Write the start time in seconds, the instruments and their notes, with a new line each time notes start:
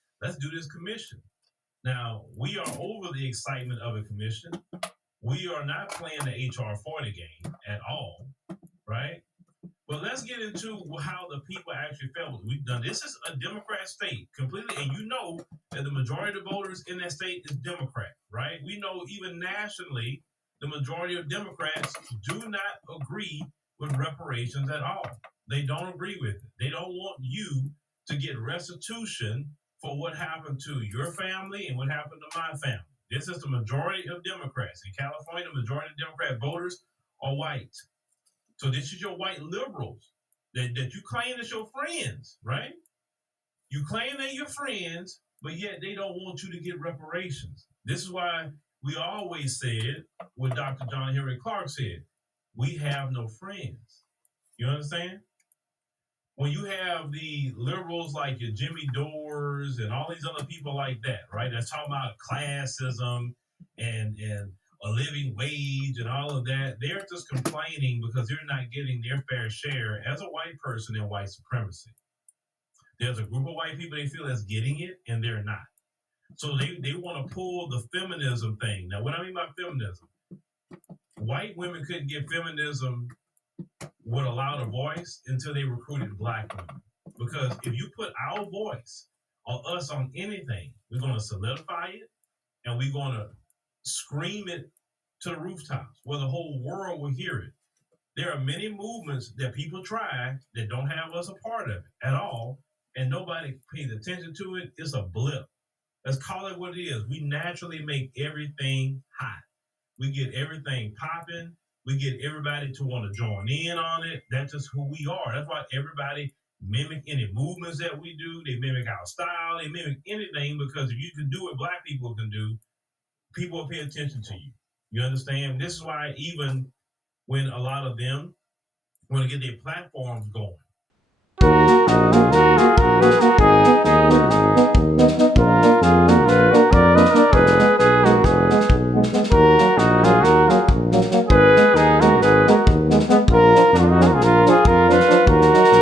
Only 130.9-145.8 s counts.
131.40 tuba D#2, trumpet F#4, flugelhorn A#4, kick
131.67 euphonium A#3, trombone F#4, snare
131.87 tuba A#1, trumpet D#4, flugelhorn F#4, snare
132.12 euphonium A#3, trumpet F4, trombone F#4, flugelhorn G#4, snare
132.31 tuba D#2, trumpet F#4, flugelhorn A#4, snare
132.57 euphonium A#3, trumpet F4, trombone F#4, flugelhorn G#4, snare
132.77 tuba A#1, trumpet F#4, flugelhorn A#4, kick
133.00 euphonium A#3, trombone F#4, trumpet G#4, flugelhorn B4, snare
133.10 snare
133.19 euphonium A#3, trumpet F#4, trombone F#4, flugelhorn A#4, snare
133.38 tuba G#1, trumpet D#4, flugelhorn G#4, kick
133.64 euphonium B3, trombone D#4, snare
133.84 tuba D#2, trumpet D#4, flugelhorn G#4, snare
134.08 euphonium B3, trombone D#4, trumpet D#4, flugelhorn F#4, snare
134.28 tuba G#1, trumpet D#4, flugelhorn G#4, snare
134.55 euphonium B3, trombone D#4, snare
134.75 tuba D#2, kick
134.98 euphonium B3, trombone D#4, snare
135.07 snare
135.18 euphonium B3, trombone D#4, snare
135.36 tuba A#1, trumpet F4, flugelhorn A#4, kick
135.62 euphonium A#3, trombone D4, snare
135.81 tuba F2, trumpet F4, flugelhorn G#4, snare
136.07 euphonium A#3, trombone D4, trumpet F#4, flugelhorn A#4, snare
136.25 tuba A#1, trumpet F4, flugelhorn B4, snare
136.50 euphonium A#3, trombone D4, trumpet F#4, snare
136.55 flugelhorn A#4
136.71 tuba F2, trumpet A#4, flugelhorn D5, kick
136.95 euphonium A#3, trombone D4, trumpet B4, flugelhorn D#5, snare
137.05 snare
137.11 euphonium A#3, trombone D4, trumpet A#4, snare
137.16 flugelhorn D5
137.32 tuba F1, trumpet G#4, flugelhorn B4, kick
137.46 snare
137.58 euphonium G#3, trombone B3, snare
137.78 tuba B1, trumpet G#4, flugelhorn B4, snare
138.03 euphonium G#3, trombone B3, trumpet F#4, flugelhorn A#4, snare
138.24 tuba F1, trumpet G#4, flugelhorn B4, kick, snare
138.50 euphonium G#3, trombone B3, snare
138.60 snare
138.70 tuba B1, kick
138.94 euphonium G#3, trombone B3
139.03 snare
139.13 euphonium G#3, trombone B3, snare
139.23 snare
139.31 tuba D#2, trumpet F#4, flugelhorn A#4, kick
139.58 euphonium F#3, trombone A#3, snare
139.77 tuba A#1, trumpet D#4, flugelhorn F#4, snare
140.03 euphonium F#3, trombone A#3, trumpet F4, flugelhorn G#4, snare
140.20 tuba D#2, trumpet F#4, flugelhorn A#4, snare
140.48 euphonium F#3, trombone A#3, trumpet F4, flugelhorn G#4, snare
140.69 tuba A#1, kick
140.92 euphonium F#3, trombone A#3, snare
141.01 snare
141.11 euphonium F#3, trombone A#3, snare
141.28 tuba G#1, trumpet G#4, flugelhorn B4, kick
141.56 euphonium G#3, trombone B3, snare
141.74 tuba D#2, trumpet D#4, flugelhorn G#4, snare
142.00 euphonium G#3, trombone B3, trumpet F#4, flugelhorn A#4, snare
142.20 tuba G#1, trumpet G#4, flugelhorn B4, snare
142.47 euphonium G#3, trombone B3, trumpet F#4, flugelhorn A#4, snare
142.66 tuba D#2, kick
142.89 euphonium G#3, trombone B3, snare
142.99 snare
143.09 euphonium G#3, trombone B3, snare
143.28 tuba A#1, trumpet F4, kick
143.33 flugelhorn A#4
143.54 euphonium F3, trombone D4, snare
143.73 tuba F2, trumpet D4, snare
143.78 trumpet D4, flugelhorn F4 F#4
143.89 trumpet D#4, flugelhorn F#4
143.99 euphonium F3, trombone D4, trumpet F4, flugelhorn G#4, snare
144.07 trumpet F#4, flugelhorn A#4
144.12 trumpet F4, flugelhorn G#4
144.19 tuba A#1, snare
144.23 trumpet F4, flugelhorn A#4
144.46 euphonium F3, trombone D4, trumpet F4, flugelhorn G#4, snare
144.65 tuba F2, trumpet F4, flugelhorn A#4, kick
144.88 euphonium F3, trombone D4, trumpet F4, flugelhorn B4, snare
145.00 snare
145.08 euphonium F3, trombone D4, snare
145.27 tuba D#2, trumpet F#4, flugelhorn A#4, kick
145.41 snare
145.53 euphonium F#3, trombone D#4, snare
145.64 snare
145.72 tuba A#1, snare